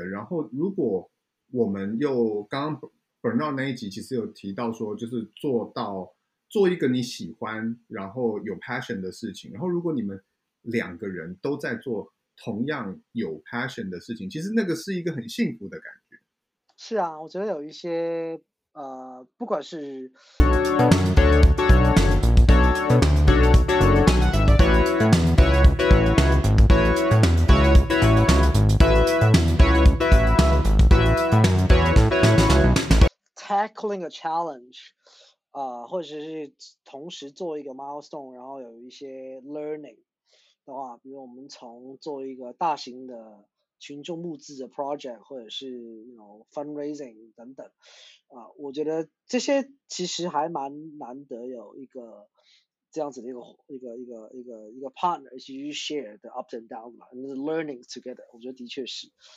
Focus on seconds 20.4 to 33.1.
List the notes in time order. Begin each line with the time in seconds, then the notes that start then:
Already playing: B1 D4 F#4 A4 C#5
20.53 closed hi-hat
20.65 closed hi-hat
20.79 B2, closed hi-hat
20.91 F#2, snare
21.05 closed hi-hat
21.16 D2 D4 F#4 A4 C#5, kick, closed hi-hat
21.32 closed hi-hat
21.43 kick, closed hi-hat
21.58 D4 F#4 A4 C#5, closed hi-hat
21.69 B1, kick, closed hi-hat
21.84 closed hi-hat
21.96 F#1, snare
22.11 closed hi-hat
22.23 A#1, closed hi-hat
22.37 kick, closed hi-hat
22.48 B1 D4 F#4 A4 C#5, kick, closed hi-hat
22.63 closed hi-hat
22.75 closed hi-hat
22.89 B2, closed hi-hat
23.02 D2, snare
23.16 closed hi-hat
23.27 B1 D4 F#4 A4 C#5, kick, closed hi-hat
23.43 closed hi-hat
23.54 kick, closed hi-hat
23.68 D4 F#4 A4 C#5, closed hi-hat
23.81 F#1, closed hi-hat
23.95 closed hi-hat
24.07 B1 G#5, snare
24.21 F#5, closed hi-hat
24.33 G#1 E5, closed hi-hat
24.48 D5, kick, closed hi-hat
24.59 A1 E4 F#4 B4 C#5, kick, closed hi-hat
24.74 closed hi-hat
24.86 closed hi-hat
25.00 A2, closed hi-hat
25.12 E2, snare
25.26 closed hi-hat
25.38 C#2 E4 F#4 B4 C#5, kick, closed hi-hat
25.53 closed hi-hat
25.64 kick, closed hi-hat
25.79 E4 F#4 B4 C#5, closed hi-hat
25.91 A1, kick, closed hi-hat
26.06 closed hi-hat
26.17 C#2, snare
26.32 closed hi-hat
26.44 G#1, closed hi-hat
26.58 kick, closed hi-hat
26.70 A1 E4 F#4 B4 C#5, kick, closed hi-hat
26.85 closed hi-hat
26.96 closed hi-hat
27.11 A2, closed hi-hat
27.23 E2, snare
27.37 closed hi-hat
27.48 C#2 E4 F#4 B4 C#5, kick, closed hi-hat
27.64 closed hi-hat
27.75 kick, closed hi-hat
27.90 E4 F#4 B4 C#5, closed hi-hat
28.02 A1, closed hi-hat
28.16 closed hi-hat
28.28 C#2, snare
28.43 closed hi-hat
28.54 G#1, closed hi-hat
28.69 closed hi-hat
28.80 A1 E4 F#4 B4 E5, kick, closed hi-hat
28.95 closed hi-hat
29.07 closed hi-hat
29.21 A2, closed hi-hat
29.33 E2, snare
29.48 closed hi-hat
29.59 C#2 E4 F#4 B4 C#5, kick, closed hi-hat
29.75 closed hi-hat
29.85 kick, closed hi-hat
30.00 E4 F#4 B4 E5, closed hi-hat
30.12 A1, kick, closed hi-hat
30.27 closed hi-hat
30.39 C#2, snare
30.53 closed hi-hat
30.65 G#1, closed hi-hat
30.79 kick, closed hi-hat
30.91 A1 E4 F#4 B4 E5, kick, closed hi-hat
31.05 closed hi-hat
31.17 closed hi-hat
31.32 A2, closed hi-hat
31.44 F#2, snare
31.58 closed hi-hat
31.69 E2 E4 F#4 B4 C#5, kick, closed hi-hat
31.85 closed hi-hat
31.96 A2, kick, snare
32.11 E4 F#4 B4 C#5
32.23 A2, snare
32.37 A1, snare
32.49 C#2, snare
32.64 B1
32.76 snare
32.90 A1, snare
33.01 A1 E4 F#4 B4 C#5, kick, closed hi-hat